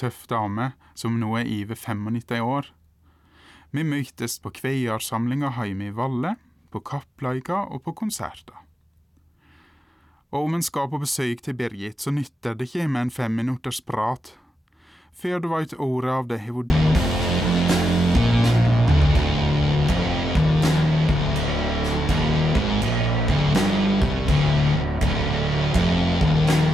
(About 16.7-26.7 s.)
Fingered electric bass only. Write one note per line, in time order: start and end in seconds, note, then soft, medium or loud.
16.70 16.93 D#1 medium
16.95 17.38 F1 loud
17.42 18.11 F1 loud
18.15 18.85 A#1 medium
18.89 19.14 D1 medium
19.15 19.85 D1 loud
19.89 20.32 F1 loud
20.35 21.05 D#1 medium
21.09 22.05 D1 medium
22.09 22.52 D#1 medium
22.55 22.80 G#1 medium
22.82 23.25 A#1 loud
23.29 23.53 D1 loud
23.56 23.99 G1 loud
24.02 24.27 C2 medium
24.28 24.72 D1 medium
24.75 25.00 D1 medium
25.01 25.71 D1 loud
25.75 26.18 F1 medium
26.21 26.73 D#1 loud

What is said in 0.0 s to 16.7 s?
tøff dame som nå er over 95 år. Vi møttes på kveiersamlinga hjemme i Valle, på kappleika og på konserter. Og om en skal på besøk til Birgit, så nytter det ikke med en femminutters prat. Før du veit ordet av det har hun